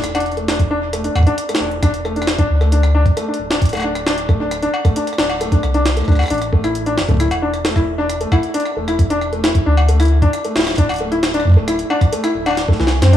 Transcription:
Already playing: E1
0.01 cross-stick, snare, closed hi-hat
0.15 D4, closed hi-hat, cowbell
0.20 closed hi-hat
0.26 closed hi-hat
0.32 closed hi-hat
0.37 A3, closed hi-hat
0.48 D4, snare, closed hi-hat
0.59 kick, closed hi-hat
0.71 D4
0.93 A3, cross-stick, closed hi-hat
1.04 D4, closed hi-hat
1.15 kick, cross-stick, cowbell
1.19 kick
1.23 D4, kick, closed hi-hat
1.38 closed hi-hat
1.49 A3, cross-stick, closed hi-hat
1.55 snare
1.60 E1 D4
1.71 closed hi-hat
1.83 D4, kick, cross-stick, closed hi-hat
1.94 closed hi-hat
2.05 A3, cross-stick
2.16 D4, closed hi-hat
2.22 cross-stick
2.27 snare, closed hi-hat
2.38 D4, kick, closed hi-hat
2.50 D2
2.61 A3, cross-stick
2.72 D4, closed hi-hat
2.83 cross-stick
2.95 D4
3.06 kick, closed hi-hat
3.17 A3, cross-stick, closed hi-hat
3.28 D4
3.34 closed hi-hat
3.39 D1
3.51 D4, snare, closed hi-hat
3.62 kick, closed hi-hat
3.65 closed hi-hat
3.69 cross-stick, closed hi-hat
3.73 A3, cross-stick, closed hi-hat, cowbell
3.75 cross-stick, closed hi-hat, cowbell
3.77 cross-stick, cowbell
3.80 cross-stick, cowbell
3.82 D4, cowbell
3.95 cross-stick, closed hi-hat
4.06 D4, snare
4.18 closed hi-hat
4.29 A3, kick, cross-stick
4.40 D4
4.51 cross-stick, closed hi-hat
4.62 D4, closed hi-hat
4.74 cowbell
4.85 A3, kick, cross-stick, closed hi-hat
4.96 D4, closed hi-hat
5.07 cross-stick, closed hi-hat
5.13 cross-stick
5.18 D1 D4, cross-stick, snare
5.24 cross-stick
5.30 closed hi-hat, cowbell
5.41 A3, cross-stick, closed hi-hat
5.52 D4, kick, closed hi-hat
5.63 C2, cross-stick
5.74 D4, closed hi-hat
5.86 snare, closed hi-hat
5.97 A3, cross-stick, closed hi-hat
6.00 cross-stick
6.04 D2 D4, kick, cross-stick
6.08 cross-stick
6.12 cross-stick
6.15 cross-stick
6.19 cross-stick, closed hi-hat, cowbell
6.21 cross-stick, closed hi-hat
6.24 cross-stick
6.26 cross-stick, closed hi-hat
6.28 A1 D4, cross-stick, closed hi-hat
6.34 closed hi-hat
6.38 cross-stick, closed hi-hat
6.42 closed hi-hat
6.53 A3, kick
6.64 E4, cross-stick, closed hi-hat
6.75 closed hi-hat
6.86 D4, closed hi-hat
6.97 E1, cross-stick, snare
7.09 A3, kick, closed hi-hat
7.11 kick
7.14 kick
7.17 kick
7.20 E4, kick, cross-stick, closed hi-hat
7.23 kick
7.25 kick
7.28 kick, closed hi-hat, cowbell
7.42 D4
7.54 cross-stick, closed hi-hat
7.65 A3, snare, closed hi-hat
7.76 E4, kick, cross-stick
7.98 D4
8.09 cross-stick, closed hi-hat
8.21 A3, closed hi-hat
8.32 E4, kick, cross-stick, cowbell
8.43 closed hi-hat
8.54 D4, closed hi-hat
8.60 closed hi-hat
8.65 cross-stick
8.77 E1 A3
8.88 E4, cross-stick, closed hi-hat
8.99 kick, closed hi-hat
9.10 D4, closed hi-hat
9.21 cross-stick
9.33 A3, closed hi-hat
9.44 E4, cross-stick, snare, closed hi-hat
9.55 kick, closed hi-hat
9.66 D2 D4
9.77 cross-stick, cowbell
9.88 A3, closed hi-hat
10.00 E4, cross-stick, closed hi-hat
10.03 closed hi-hat
10.05 closed hi-hat
10.08 closed hi-hat
10.22 D4, kick, closed hi-hat
10.33 cross-stick, closed hi-hat
10.44 A3, closed hi-hat
10.56 D1 E4, snare
10.59 snare
10.63 cross-stick, snare
10.67 snare, closed hi-hat
10.71 snare
10.74 D4, kick, snare, closed hi-hat
10.89 cross-stick, closed hi-hat, cowbell
10.92 closed hi-hat
10.94 closed hi-hat
10.96 closed hi-hat
10.98 A3, closed hi-hat
11.12 E4, closed hi-hat
11.23 snare, closed hi-hat
11.34 D4, closed hi-hat
11.40 cross-stick
11.45 kick
11.47 kick
11.50 kick
11.52 kick
11.54 A3, kick
11.68 E4, cross-stick, closed hi-hat
11.79 closed hi-hat
11.90 D4, cowbell
12.01 kick, cross-stick, closed hi-hat
12.12 A3, closed hi-hat
12.24 E4, cross-stick, closed hi-hat
12.35 D1
12.46 D4, closed hi-hat, cowbell
12.48 cowbell
12.51 cowbell
12.53 cowbell
12.55 snare, closed hi-hat, cowbell
12.68 A3, kick, snare
12.80 C2 E3, snare
12.87 snare
13.02 F#2 C4, snare, closed hi-hat
13.13 D4, closed hi-hat

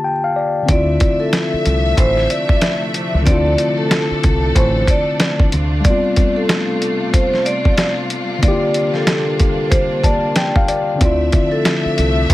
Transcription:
Already playing: D3 A#3 F4 G4 A5
0.04 G5
0.24 F5
0.36 D5
0.63 D3 C4
0.68 D2 C3 F3 A3 D4 E4 F4 D5 E5, kick, closed hi-hat
1.00 kick, closed hi-hat
1.20 A4
1.33 snare, closed hi-hat
1.53 muted fingered electric bass stroke
1.65 C2, closed hi-hat
1.97 A1 C5, kick, closed hi-hat
2.17 snare
2.30 D5, closed hi-hat
2.49 kick
2.61 snare, closed hi-hat
2.94 closed hi-hat
3.14 C#2
3.22 D3 C4 D5
3.26 D2 E4 A4, kick, closed hi-hat
3.32 F4
3.58 closed hi-hat
3.78 A4
3.91 snare, closed hi-hat
4.11 muted fingered electric bass stroke
4.24 C2, kick, closed hi-hat
4.56 A1 C5, kick, closed hi-hat
4.87 D5, kick, closed hi-hat
5.20 snare, closed hi-hat
5.40 kick
5.52 D2 C3 G3 A3 F4, closed hi-hat
5.81 G3 D5
5.85 B3, kick, closed hi-hat
5.90 C4 F4
6.16 kick, closed hi-hat
6.36 A4
6.49 snare, closed hi-hat
6.82 closed hi-hat
7.13 C5, kick, closed hi-hat
7.33 snare
7.45 D5, closed hi-hat
7.65 kick
7.78 snare, closed hi-hat
8.10 closed hi-hat
8.38 D3 A#3
8.43 A#3 D4 E4 D5, kick, closed hi-hat
8.48 F4 G4
8.74 closed hi-hat
8.94 A4, snare
9.07 snare, closed hi-hat
9.40 kick, closed hi-hat
9.70 C5, kick, closed hi-hat
10.04 D5 A5, kick, closed hi-hat
10.36 G5, snare, closed hi-hat
10.56 F5, kick
10.68 D5, closed hi-hat
10.95 D3 C4
11.01 D2 C3 F3 A3 D4 E4 F4 D5 E5, kick, closed hi-hat
11.32 kick, closed hi-hat
11.52 A4
11.65 snare, closed hi-hat
11.85 muted fingered electric bass stroke
11.98 C2, closed hi-hat
12.30 A1, kick, closed hi-hat

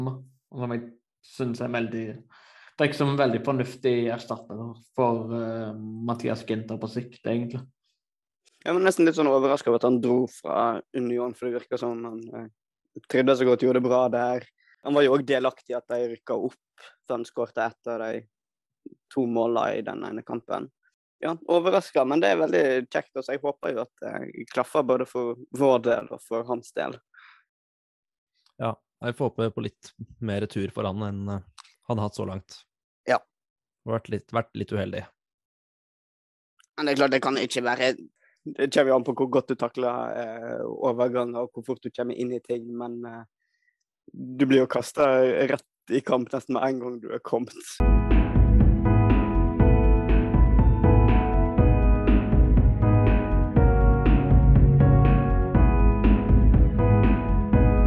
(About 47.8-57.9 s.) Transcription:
Already playing: E3 G#3 B3 E4 G#4 B4
47.86 G#1, closed hi-hat
47.99 closed hi-hat
48.11 G#1, snare, closed hi-hat
48.35 G#1, kick, closed hi-hat
48.48 G#1, closed hi-hat
48.60 G#1, kick, closed hi-hat
48.85 G#2 B3 E4 G#4 B4, closed hi-hat
48.98 closed hi-hat
49.10 G#1, snare, closed hi-hat
49.35 F#1, closed hi-hat
49.47 closed hi-hat
49.59 G#1 A3 B3 E4 A4 B4, kick, closed hi-hat
49.84 G#1, closed hi-hat
49.97 closed hi-hat
50.09 G#1, snare, closed hi-hat
50.34 G#1 B5, kick, closed hi-hat
50.46 G#1, closed hi-hat
50.59 G#1 A5, kick, closed hi-hat
50.83 G#2 B3 E4 A4 B4 G#5, kick, closed hi-hat
50.96 closed hi-hat
51.08 G#1 F#5, snare, closed hi-hat
51.33 F#1 E5, closed hi-hat
51.45 closed hi-hat
51.58 G#1 D#3 G#3 B3 D#4 G#4 B4, kick, closed hi-hat
51.82 G#1, closed hi-hat
51.95 closed hi-hat
52.07 G#1, snare, closed hi-hat
52.32 G#1, kick, closed hi-hat
52.44 G#1, closed hi-hat
52.57 G#1, kick, closed hi-hat
52.82 G#2 B3 D#4 G#4 B4, closed hi-hat
52.94 closed hi-hat
53.07 G#1, snare, closed hi-hat
53.31 F#1, closed hi-hat
53.44 closed hi-hat
53.56 G#1 C#3 F#3 A#3 C#4 F#4 A#4, kick, closed hi-hat
53.81 G#1, closed hi-hat
53.94 closed hi-hat
54.06 G#1, snare, closed hi-hat
54.30 G#1, kick, closed hi-hat
54.43 G#1, closed hi-hat
54.55 G#1, kick, closed hi-hat
54.80 G#2 A#3 C#4 F#4 C#5, kick, closed hi-hat
54.93 closed hi-hat
55.05 G#1, snare, closed hi-hat
55.30 F#1, closed hi-hat
55.42 closed hi-hat
55.54 G#1 E3 G#3 B3 E4 G#4 B4, kick, closed hi-hat
55.79 G#1, closed hi-hat
55.92 closed hi-hat
56.04 G#1, snare, closed hi-hat
56.29 G#1, kick, closed hi-hat
56.41 G#1, closed hi-hat
56.54 G#1, kick, closed hi-hat
56.78 G#2 B3 E4 G#4 B4, closed hi-hat
56.91 closed hi-hat
57.03 G#1, snare, closed hi-hat
57.28 F#1, closed hi-hat
57.41 closed hi-hat
57.53 G#1 D#3 G#3 B3 D#4 G#4 B4, kick, closed hi-hat
57.78 G#1, closed hi-hat

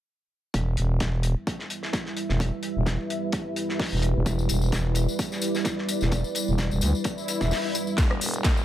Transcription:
0.54 E1 G3 E4 B4 E5, kick, closed hi-hat
0.77 E1, closed hi-hat
1.00 E1, kick, snare, closed hi-hat
1.23 closed hi-hat
1.47 kick, closed hi-hat
1.59 snare
1.70 closed hi-hat
1.83 snare
1.93 kick, snare, closed hi-hat
2.06 snare
2.17 closed hi-hat
2.29 E1, snare
2.40 kick, closed hi-hat
2.63 closed hi-hat
2.76 E1
2.86 kick, snare, closed hi-hat
3.10 closed hi-hat
3.32 kick, closed hi-hat
3.56 closed hi-hat
3.69 snare
3.80 kick, snare, open hi-hat
3.92 E1
4.02 closed hi-hat
4.15 E1
4.26 E1 D5, kick, closed hi-hat, tambourine
4.39 tambourine
4.49 E1, closed hi-hat, tambourine
4.62 tambourine
4.72 E1, kick, snare, closed hi-hat, tambourine
4.95 closed hi-hat, tambourine
5.08 tambourine
5.19 kick, closed hi-hat, tambourine
5.32 snare, tambourine
5.42 closed hi-hat, tambourine
5.55 snare, tambourine
5.65 kick, snare, closed hi-hat, tambourine
5.78 snare
5.89 closed hi-hat, tambourine
6.01 E1, snare, tambourine
6.12 kick, closed hi-hat, tambourine
6.24 tambourine
6.35 closed hi-hat, tambourine
6.48 E1, tambourine
6.58 kick, snare, closed hi-hat, tambourine
6.71 E1, tambourine
6.81 D2, closed hi-hat, tambourine
6.95 tambourine
7.04 kick, closed hi-hat, tambourine, swell
7.18 tambourine
7.28 closed hi-hat, tambourine
7.40 E1, kick, snare, tambourine
7.51 snare, open hi-hat, tambourine
7.75 closed hi-hat, tambourine
7.87 tambourine
7.98 E1 G3 E4 B4 E5, kick, snare, closed hi-hat, tambourine, riser
8.11 cross-stick
8.21 E1, closed hi-hat, open hi-hat, tambourine
8.34 closed hi-hat, tambourine
8.44 E1, kick, snare, closed hi-hat, tambourine
8.57 tambourine

